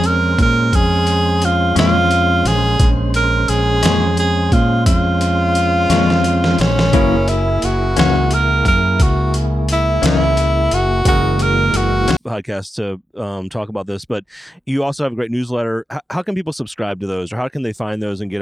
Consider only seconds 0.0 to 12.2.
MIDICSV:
0, 0, Header, 1, 7, 480
1, 0, Start_track
1, 0, Key_signature, -5, "minor"
1, 0, Tempo, 688073
1, 1957, Time_signature, 12, 3, 24, 8
1, 8488, End_track
2, 0, Start_track
2, 0, Title_t, "Upright piano"
2, 0, Program_c, 0, 0
2, 4838, Note_on_c, 0, 64, 46
2, 4846, Note_on_c, 0, 68, 46
2, 4852, Note_on_c, 0, 70, 55
2, 7688, Note_off_c, 0, 64, 0
2, 7692, Note_off_c, 0, 68, 0
2, 7695, Note_off_c, 0, 70, 0
2, 7716, Note_on_c, 0, 66, 51
2, 7725, Note_on_c, 0, 68, 47
2, 7729, Note_on_c, 0, 70, 56
2, 8488, Note_off_c, 0, 66, 0
2, 8488, Note_off_c, 0, 68, 0
2, 8488, Note_off_c, 0, 70, 0
2, 8488, End_track
3, 0, Start_track
3, 0, Title_t, "Tenor saxophone"
3, 0, Program_c, 1, 66
3, 46, Note_on_c, 1, 70, 87
3, 280, Note_off_c, 1, 70, 0
3, 292, Note_on_c, 1, 70, 92
3, 526, Note_on_c, 1, 68, 92
3, 537, Note_off_c, 1, 70, 0
3, 1009, Note_on_c, 1, 65, 88
3, 1020, Note_off_c, 1, 68, 0
3, 1240, Note_off_c, 1, 65, 0
3, 1244, Note_on_c, 1, 65, 94
3, 1726, Note_on_c, 1, 68, 91
3, 1736, Note_off_c, 1, 65, 0
3, 2013, Note_off_c, 1, 68, 0
3, 2204, Note_on_c, 1, 70, 85
3, 2437, Note_on_c, 1, 68, 92
3, 2448, Note_off_c, 1, 70, 0
3, 2918, Note_off_c, 1, 68, 0
3, 2924, Note_on_c, 1, 68, 79
3, 3157, Note_on_c, 1, 65, 83
3, 3168, Note_off_c, 1, 68, 0
3, 3387, Note_off_c, 1, 65, 0
3, 3391, Note_on_c, 1, 65, 88
3, 4608, Note_on_c, 1, 61, 82
3, 4619, Note_off_c, 1, 65, 0
3, 5086, Note_on_c, 1, 64, 70
3, 5097, Note_off_c, 1, 61, 0
3, 5333, Note_on_c, 1, 66, 80
3, 5344, Note_off_c, 1, 64, 0
3, 5565, Note_off_c, 1, 66, 0
3, 5569, Note_on_c, 1, 66, 85
3, 5817, Note_on_c, 1, 70, 84
3, 5827, Note_off_c, 1, 66, 0
3, 6047, Note_off_c, 1, 70, 0
3, 6055, Note_on_c, 1, 70, 84
3, 6297, Note_on_c, 1, 66, 73
3, 6308, Note_off_c, 1, 70, 0
3, 6527, Note_off_c, 1, 66, 0
3, 6785, Note_on_c, 1, 64, 83
3, 6995, Note_off_c, 1, 64, 0
3, 7028, Note_on_c, 1, 64, 90
3, 7490, Note_on_c, 1, 66, 89
3, 7501, Note_off_c, 1, 64, 0
3, 7723, Note_off_c, 1, 66, 0
3, 7728, Note_on_c, 1, 66, 98
3, 7969, Note_on_c, 1, 70, 89
3, 7980, Note_off_c, 1, 66, 0
3, 8209, Note_on_c, 1, 66, 103
3, 8219, Note_off_c, 1, 70, 0
3, 8488, Note_off_c, 1, 66, 0
3, 8488, End_track
4, 0, Start_track
4, 0, Title_t, "Tonewheel organ"
4, 0, Program_c, 2, 16
4, 0, Note_on_c, 2, 56, 66
4, 0, Note_on_c, 2, 61, 63
4, 0, Note_on_c, 2, 72, 66
4, 1931, Note_off_c, 2, 56, 0
4, 1931, Note_off_c, 2, 72, 0
4, 1934, Note_off_c, 2, 61, 0
4, 1948, Note_on_c, 2, 56, 62
4, 1951, Note_on_c, 2, 61, 65
4, 1952, Note_on_c, 2, 72, 61
4, 4806, Note_off_c, 2, 56, 0
4, 4807, Note_off_c, 2, 61, 0
4, 4808, Note_off_c, 2, 72, 0
4, 4830, Note_on_c, 2, 64, 65
4, 4831, Note_on_c, 2, 68, 59
4, 4835, Note_on_c, 2, 58, 62
4, 7684, Note_off_c, 2, 64, 0
4, 7684, Note_off_c, 2, 68, 0
4, 7686, Note_off_c, 2, 58, 0
4, 7704, Note_on_c, 2, 52, 68
4, 7706, Note_on_c, 2, 56, 64
4, 7707, Note_on_c, 2, 58, 62
4, 8488, Note_off_c, 2, 52, 0
4, 8488, Note_off_c, 2, 56, 0
4, 8488, Note_off_c, 2, 58, 0
4, 8488, End_track
5, 0, Start_track
5, 0, Title_t, "Clean electric guitar"
5, 0, Program_c, 3, 27
5, 1224, Note_on_c, 3, 61, 62
5, 1229, Note_on_c, 3, 46, 55
5, 1230, Note_on_c, 3, 56, 57
5, 1232, Note_on_c, 3, 53, 57
5, 1374, Note_off_c, 3, 61, 0
5, 1377, Note_off_c, 3, 46, 0
5, 1377, Note_off_c, 3, 56, 0
5, 1378, Note_off_c, 3, 53, 0
5, 2669, Note_on_c, 3, 61, 57
5, 2670, Note_on_c, 3, 56, 54
5, 2672, Note_on_c, 3, 53, 47
5, 2679, Note_on_c, 3, 46, 47
5, 2817, Note_off_c, 3, 61, 0
5, 2818, Note_off_c, 3, 56, 0
5, 2819, Note_off_c, 3, 53, 0
5, 2822, Note_off_c, 3, 46, 0
5, 4114, Note_on_c, 3, 61, 70
5, 4119, Note_on_c, 3, 53, 65
5, 4120, Note_on_c, 3, 56, 68
5, 4126, Note_on_c, 3, 46, 61
5, 4260, Note_off_c, 3, 61, 0
5, 4262, Note_off_c, 3, 53, 0
5, 4263, Note_off_c, 3, 56, 0
5, 4266, Note_off_c, 3, 46, 0
5, 4839, Note_on_c, 3, 42, 59
5, 4842, Note_on_c, 3, 52, 66
5, 4847, Note_on_c, 3, 58, 71
5, 4849, Note_on_c, 3, 61, 73
5, 4982, Note_off_c, 3, 42, 0
5, 4984, Note_off_c, 3, 52, 0
5, 4987, Note_off_c, 3, 58, 0
5, 4988, Note_off_c, 3, 61, 0
5, 5555, Note_on_c, 3, 58, 54
5, 5557, Note_on_c, 3, 61, 64
5, 5559, Note_on_c, 3, 52, 50
5, 5567, Note_on_c, 3, 42, 52
5, 5701, Note_off_c, 3, 58, 0
5, 5701, Note_off_c, 3, 61, 0
5, 5702, Note_off_c, 3, 52, 0
5, 5706, Note_off_c, 3, 42, 0
5, 6989, Note_on_c, 3, 61, 64
5, 6993, Note_on_c, 3, 52, 57
5, 6994, Note_on_c, 3, 58, 58
5, 6999, Note_on_c, 3, 42, 53
5, 7137, Note_off_c, 3, 61, 0
5, 7138, Note_off_c, 3, 52, 0
5, 7139, Note_off_c, 3, 58, 0
5, 7141, Note_off_c, 3, 42, 0
5, 8427, Note_on_c, 3, 61, 59
5, 8435, Note_on_c, 3, 58, 57
5, 8436, Note_on_c, 3, 52, 51
5, 8440, Note_on_c, 3, 42, 49
5, 8488, Note_off_c, 3, 42, 0
5, 8488, Note_off_c, 3, 52, 0
5, 8488, Note_off_c, 3, 58, 0
5, 8488, Note_off_c, 3, 61, 0
5, 8488, End_track
6, 0, Start_track
6, 0, Title_t, "Fingered electric bass"
6, 0, Program_c, 4, 33
6, 0, Note_on_c, 4, 41, 83
6, 243, Note_off_c, 4, 41, 0
6, 270, Note_on_c, 4, 46, 97
6, 493, Note_off_c, 4, 46, 0
6, 509, Note_on_c, 4, 41, 85
6, 1205, Note_off_c, 4, 41, 0
6, 1228, Note_on_c, 4, 41, 94
6, 1685, Note_off_c, 4, 41, 0
6, 1710, Note_on_c, 4, 34, 80
6, 1934, Note_off_c, 4, 34, 0
6, 1953, Note_on_c, 4, 34, 103
6, 2408, Note_off_c, 4, 34, 0
6, 2434, Note_on_c, 4, 34, 82
6, 2656, Note_off_c, 4, 34, 0
6, 2674, Note_on_c, 4, 41, 87
6, 3128, Note_off_c, 4, 41, 0
6, 3156, Note_on_c, 4, 46, 89
6, 3377, Note_off_c, 4, 46, 0
6, 3394, Note_on_c, 4, 41, 85
6, 4088, Note_off_c, 4, 41, 0
6, 4115, Note_on_c, 4, 41, 94
6, 4569, Note_off_c, 4, 41, 0
6, 4599, Note_on_c, 4, 34, 77
6, 4819, Note_off_c, 4, 34, 0
6, 4836, Note_on_c, 4, 30, 109
6, 5289, Note_off_c, 4, 30, 0
6, 5325, Note_on_c, 4, 30, 74
6, 5542, Note_off_c, 4, 30, 0
6, 5564, Note_on_c, 4, 37, 85
6, 6012, Note_off_c, 4, 37, 0
6, 6035, Note_on_c, 4, 42, 88
6, 6257, Note_off_c, 4, 42, 0
6, 6275, Note_on_c, 4, 37, 85
6, 6968, Note_off_c, 4, 37, 0
6, 6995, Note_on_c, 4, 37, 96
6, 7448, Note_off_c, 4, 37, 0
6, 7475, Note_on_c, 4, 30, 80
6, 7696, Note_off_c, 4, 30, 0
6, 7711, Note_on_c, 4, 30, 108
6, 8165, Note_off_c, 4, 30, 0
6, 8184, Note_on_c, 4, 30, 73
6, 8410, Note_off_c, 4, 30, 0
6, 8431, Note_on_c, 4, 37, 80
6, 8488, Note_off_c, 4, 37, 0
6, 8488, End_track
7, 0, Start_track
7, 0, Title_t, "Drums"
7, 25, Note_on_c, 9, 42, 53
7, 95, Note_off_c, 9, 42, 0
7, 269, Note_on_c, 9, 36, 77
7, 269, Note_on_c, 9, 42, 53
7, 339, Note_off_c, 9, 36, 0
7, 339, Note_off_c, 9, 42, 0
7, 509, Note_on_c, 9, 36, 82
7, 510, Note_on_c, 9, 42, 74
7, 579, Note_off_c, 9, 36, 0
7, 580, Note_off_c, 9, 42, 0
7, 744, Note_on_c, 9, 42, 54
7, 814, Note_off_c, 9, 42, 0
7, 988, Note_on_c, 9, 42, 52
7, 1058, Note_off_c, 9, 42, 0
7, 1229, Note_on_c, 9, 42, 70
7, 1249, Note_on_c, 9, 38, 98
7, 1299, Note_off_c, 9, 42, 0
7, 1318, Note_off_c, 9, 38, 0
7, 1470, Note_on_c, 9, 42, 54
7, 1539, Note_off_c, 9, 42, 0
7, 1712, Note_on_c, 9, 42, 59
7, 1732, Note_on_c, 9, 38, 30
7, 1782, Note_off_c, 9, 42, 0
7, 1802, Note_off_c, 9, 38, 0
7, 1950, Note_on_c, 9, 42, 81
7, 1951, Note_on_c, 9, 36, 107
7, 2020, Note_off_c, 9, 42, 0
7, 2021, Note_off_c, 9, 36, 0
7, 2191, Note_on_c, 9, 42, 57
7, 2261, Note_off_c, 9, 42, 0
7, 2430, Note_on_c, 9, 42, 63
7, 2500, Note_off_c, 9, 42, 0
7, 2670, Note_on_c, 9, 42, 87
7, 2690, Note_on_c, 9, 38, 100
7, 2740, Note_off_c, 9, 42, 0
7, 2759, Note_off_c, 9, 38, 0
7, 2911, Note_on_c, 9, 42, 59
7, 2981, Note_off_c, 9, 42, 0
7, 3153, Note_on_c, 9, 36, 72
7, 3153, Note_on_c, 9, 42, 57
7, 3222, Note_off_c, 9, 36, 0
7, 3223, Note_off_c, 9, 42, 0
7, 3392, Note_on_c, 9, 36, 78
7, 3392, Note_on_c, 9, 42, 86
7, 3462, Note_off_c, 9, 36, 0
7, 3462, Note_off_c, 9, 42, 0
7, 3634, Note_on_c, 9, 42, 58
7, 3703, Note_off_c, 9, 42, 0
7, 3873, Note_on_c, 9, 42, 58
7, 3943, Note_off_c, 9, 42, 0
7, 4115, Note_on_c, 9, 42, 80
7, 4135, Note_on_c, 9, 38, 59
7, 4185, Note_off_c, 9, 42, 0
7, 4205, Note_off_c, 9, 38, 0
7, 4257, Note_on_c, 9, 38, 54
7, 4327, Note_off_c, 9, 38, 0
7, 4355, Note_on_c, 9, 42, 51
7, 4425, Note_off_c, 9, 42, 0
7, 4492, Note_on_c, 9, 38, 62
7, 4562, Note_off_c, 9, 38, 0
7, 4594, Note_on_c, 9, 42, 53
7, 4613, Note_on_c, 9, 38, 86
7, 4663, Note_off_c, 9, 42, 0
7, 4683, Note_off_c, 9, 38, 0
7, 4736, Note_on_c, 9, 38, 77
7, 4806, Note_off_c, 9, 38, 0
7, 4835, Note_on_c, 9, 42, 76
7, 4836, Note_on_c, 9, 36, 102
7, 4905, Note_off_c, 9, 36, 0
7, 4905, Note_off_c, 9, 42, 0
7, 5076, Note_on_c, 9, 42, 57
7, 5146, Note_off_c, 9, 42, 0
7, 5317, Note_on_c, 9, 42, 57
7, 5387, Note_off_c, 9, 42, 0
7, 5557, Note_on_c, 9, 42, 73
7, 5576, Note_on_c, 9, 38, 107
7, 5626, Note_off_c, 9, 42, 0
7, 5646, Note_off_c, 9, 38, 0
7, 5794, Note_on_c, 9, 42, 59
7, 5864, Note_off_c, 9, 42, 0
7, 6035, Note_on_c, 9, 36, 72
7, 6038, Note_on_c, 9, 42, 56
7, 6105, Note_off_c, 9, 36, 0
7, 6107, Note_off_c, 9, 42, 0
7, 6275, Note_on_c, 9, 36, 80
7, 6276, Note_on_c, 9, 42, 78
7, 6345, Note_off_c, 9, 36, 0
7, 6346, Note_off_c, 9, 42, 0
7, 6515, Note_on_c, 9, 42, 59
7, 6585, Note_off_c, 9, 42, 0
7, 6756, Note_on_c, 9, 42, 59
7, 6826, Note_off_c, 9, 42, 0
7, 6996, Note_on_c, 9, 42, 83
7, 7016, Note_on_c, 9, 38, 104
7, 7066, Note_off_c, 9, 42, 0
7, 7085, Note_off_c, 9, 38, 0
7, 7235, Note_on_c, 9, 42, 63
7, 7305, Note_off_c, 9, 42, 0
7, 7474, Note_on_c, 9, 42, 59
7, 7544, Note_off_c, 9, 42, 0
7, 7711, Note_on_c, 9, 36, 102
7, 7711, Note_on_c, 9, 42, 85
7, 7781, Note_off_c, 9, 36, 0
7, 7781, Note_off_c, 9, 42, 0
7, 7948, Note_on_c, 9, 42, 57
7, 8017, Note_off_c, 9, 42, 0
7, 8188, Note_on_c, 9, 42, 61
7, 8258, Note_off_c, 9, 42, 0
7, 8425, Note_on_c, 9, 42, 77
7, 8445, Note_on_c, 9, 38, 100
7, 8488, Note_off_c, 9, 38, 0
7, 8488, Note_off_c, 9, 42, 0
7, 8488, End_track
0, 0, End_of_file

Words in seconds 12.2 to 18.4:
podcast to um, talk about this, but you also have a great newsletter. H- how can people subscribe to those, or how can they find those and get